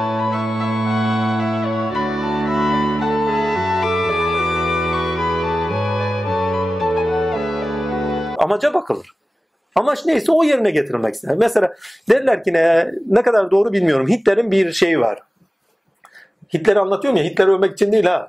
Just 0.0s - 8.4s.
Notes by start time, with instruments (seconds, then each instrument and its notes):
Already playing: cello A2, viola E4, violin C#5 A5
0.19 violin B5
0.32 viola E4, violin E5 C#6
0.60 violin E5
0.88 violin F#5
1.40 violin E5
1.65 violin C#5
1.93 cello D2, viola F#4, violin D5 B5
2.22 violin A5
2.47 violin E5 B5
2.73 violin D5
3.01 viola A4, violin F#5 A5
3.27 viola G#4, violin E5
3.55 cello F#2, viola F#4
3.83 viola A4, violin D6
4.09 cello E2, viola G#4, violin D5
4.38 viola F#4, violin B4
4.93 violin C#6
5.18 viola G#4, violin B5
5.44 violin A5
5.70 cello G#2, viola B4, violin C#5 G#5
6.00 violin D5
6.25 cello F#2, viola A4, violin C#5 A5
6.53 violin B5
6.80 cello E2, violin A4 A5, viola A4
6.96 violin G#5
7.07 violin F#5
7.34 cello D2, viola G#4, violin B4 E5
7.62 violin D5
7.89 viola F#4, violin F#5
8.19 viola B4